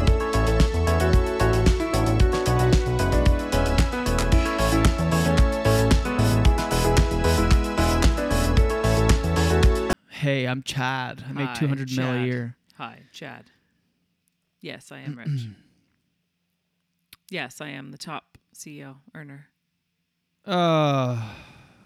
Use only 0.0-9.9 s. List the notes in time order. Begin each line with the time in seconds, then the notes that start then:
Already playing: A3 C#4 E4 C#5 E5 E6
0.07 A4 C#6, kick, closed hi-hat
0.20 A3 C#4 E4 C#5, closed hi-hat
0.33 A1 A3 C#4 E4 C#5, closed hi-hat
0.47 A1 A4, closed hi-hat
0.60 kick, snare, closed hi-hat
0.74 E2, closed hi-hat
0.87 E2 A3 C#4 E4 C#5, closed hi-hat
1.00 E2 F#4, closed hi-hat
1.13 kick, closed hi-hat
1.26 closed hi-hat
1.40 A1 A3 C#4 E4 F#4 C#5, closed hi-hat
1.53 A1, closed hi-hat
1.66 kick, snare, closed hi-hat
1.80 E4, closed hi-hat
1.93 A1 B3 D4 F#4 C#5, closed hi-hat
2.06 A1, closed hi-hat
2.20 F#4 B4 F#5, kick, closed hi-hat
2.32 B3 D4 F#4 C#5, snare, closed hi-hat
2.46 B1 B3 D4 F#4 C#5, closed hi-hat
2.59 B1 F#4, closed hi-hat
2.73 kick, snare, closed hi-hat
2.86 B1, closed hi-hat
2.99 F#1 G#3 B3 E4 B4, closed hi-hat
3.12 B1 D4, kick, closed hi-hat
3.25 E5 G#5 E6, kick, closed hi-hat
3.39 closed hi-hat
3.52 E1 G#3 B3 C#4 E4 B4, closed hi-hat
3.66 D1, closed hi-hat
3.78 kick, snare, clap, closed hi-hat
3.92 B3, closed hi-hat
4.06 E1 A3 C#4 E4 C#5, closed hi-hat
4.19 E1, clap, closed hi-hat
4.32 C#4 E4 C#5 E5 A5 E6, kick, closed hi-hat, crash
4.45 A3 C#4 E4 C#5, closed hi-hat
4.58 A1 A3 C#4 E4 C#5, open hi-hat
4.72 A1 C#4 E4, closed hi-hat
4.85 kick, snare, clap, closed hi-hat
4.98 E2, closed hi-hat
5.11 E2 A3 C#4 E4 C#5, open hi-hat
5.25 E2 A3 C#4, closed hi-hat
5.38 kick, clap, closed hi-hat
5.52 closed hi-hat
5.65 A1 A3 C#4 E4 C#5, open hi-hat
5.78 A1, closed hi-hat
5.91 kick, snare, clap, closed hi-hat
6.05 G#3 B3, closed hi-hat
6.18 A1 G#3 B3 E4 B4, open hi-hat
6.31 A1, closed hi-hat
6.45 E4 G#4 B4 G#5, kick, closed hi-hat
6.58 G#3 B3 E4 B4, snare, closed hi-hat
6.71 E1 G#3 B3 E4 B4, open hi-hat
6.84 E1 E4 G#4, closed hi-hat
6.97 kick, snare, clap, closed hi-hat
7.11 E1, closed hi-hat
7.24 E2 G#3 B3 E4 B4, open hi-hat
7.37 E1 G#3 E4, closed hi-hat
7.51 kick, clap, closed hi-hat
7.64 closed hi-hat
7.77 E1 G#3 B3 E4 B4, open hi-hat
7.91 E1, closed hi-hat
8.03 kick, snare, clap, closed hi-hat
8.17 B3 D4, closed hi-hat
8.30 E1 A3 C#4 E4 C#5, open hi-hat
8.44 E1, closed hi-hat
8.57 C#4 A4 C#5 A5, kick, closed hi-hat
8.70 A3 C#4 E4 C#5, closed hi-hat
8.83 A1 A3 C#4 E4 C#5, open hi-hat
8.97 A1 C#4 A4, closed hi-hat
9.09 kick, snare, clap, closed hi-hat
9.23 E2, closed hi-hat
9.36 E2 A3 C#4 E4 C#5, open hi-hat
9.49 E2 A3 F#4, closed hi-hat
9.63 kick, clap, closed hi-hat
9.75 closed hi-hat
9.89 A1 A3 C#4 E4 F#4 C#5, open hi-hat